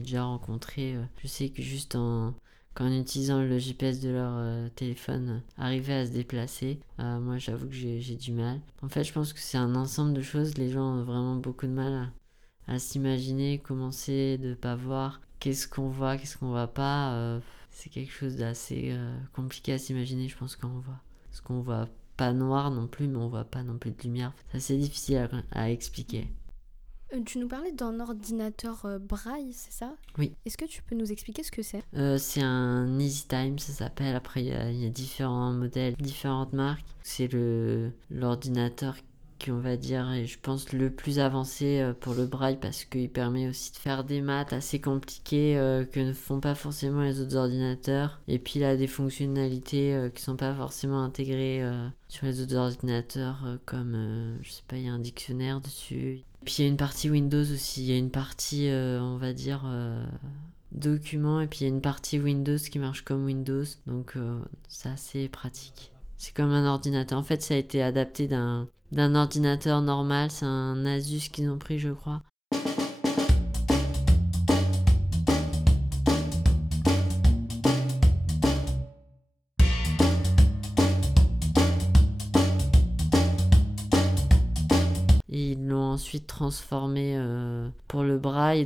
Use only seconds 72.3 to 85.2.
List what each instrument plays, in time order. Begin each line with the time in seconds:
72.52 snare
72.65 snare
72.78 snare
73.04 snare
73.18 snare
73.29 fingered electric bass A#1, kick, closed hi-hat
73.54 fingered electric bass A#1, closed hi-hat
73.68 fingered electric bass C#2, snare, closed hi-hat
73.94 fingered electric bass C#2, closed hi-hat
74.07 fingered electric bass F2, kick, closed hi-hat
74.33 fingered electric bass F2, closed hi-hat
74.48 fingered electric bass F#2, snare, closed hi-hat
74.73 closed hi-hat
74.87 fingered electric bass F#1, kick, closed hi-hat
75.12 fingered electric bass E2, closed hi-hat
75.27 fingered electric bass D#2, snare, closed hi-hat
75.52 fingered electric bass D#2, closed hi-hat
75.67 fingered electric bass C#2, kick, closed hi-hat
75.91 fingered electric bass C#2, closed hi-hat
76.06 fingered electric bass D#2, snare, closed hi-hat
76.32 fingered electric bass E2, closed hi-hat
76.46 fingered electric bass D#2, kick, closed hi-hat
76.71 fingered electric bass D#2, closed hi-hat
76.84 fingered electric bass F#2, snare, closed hi-hat
77.10 fingered electric bass F#2, closed hi-hat
77.24 fingered electric bass A#2, kick, closed hi-hat
77.49 fingered electric bass A#2, closed hi-hat
77.64 fingered electric bass C3, snare, closed hi-hat
77.89 closed hi-hat
78.02 fingered electric bass F1, kick, closed hi-hat
78.27 fingered electric bass D#2, closed hi-hat
78.42 fingered electric bass C#2, snare, closed hi-hat
78.66 fingered electric bass C2, closed hi-hat
79.59 fingered electric bass A#1, kick, crash
79.85 fingered electric bass D#2, closed hi-hat
79.99 fingered electric bass F2, snare, closed hi-hat
80.24 fingered electric bass F#2, closed hi-hat
80.38 fingered electric bass G#2, kick, closed hi-hat
80.63 closed hi-hat
80.77 fingered electric bass F#2, snare, closed hi-hat
81.03 fingered electric bass C#2, closed hi-hat
81.17 fingered electric bass A#1, kick, closed hi-hat
81.41 fingered electric bass D#2, closed hi-hat
81.55 fingered electric bass F2, snare, closed hi-hat
81.80 fingered electric bass F#2, closed hi-hat
81.95 fingered electric bass G#2, kick, closed hi-hat
82.20 closed hi-hat
82.34 fingered electric bass F#2, snare, closed hi-hat
82.59 fingered electric bass C#2, closed hi-hat
82.73 fingered electric bass A#1, kick, closed hi-hat
82.99 fingered electric bass D#2, closed hi-hat
83.12 fingered electric bass F2, snare, closed hi-hat
83.38 fingered electric bass F#2, closed hi-hat
83.52 fingered electric bass G#2, kick, closed hi-hat
83.78 closed hi-hat
83.92 fingered electric bass F#2, snare, closed hi-hat
84.17 fingered electric bass C#2, closed hi-hat
84.31 fingered electric bass A#1, kick, closed hi-hat
84.56 fingered electric bass D#2, closed hi-hat
84.70 fingered electric bass F2, snare, closed hi-hat
84.95 fingered electric bass F#2, closed hi-hat
85.09 fingered electric bass G#2, kick, closed hi-hat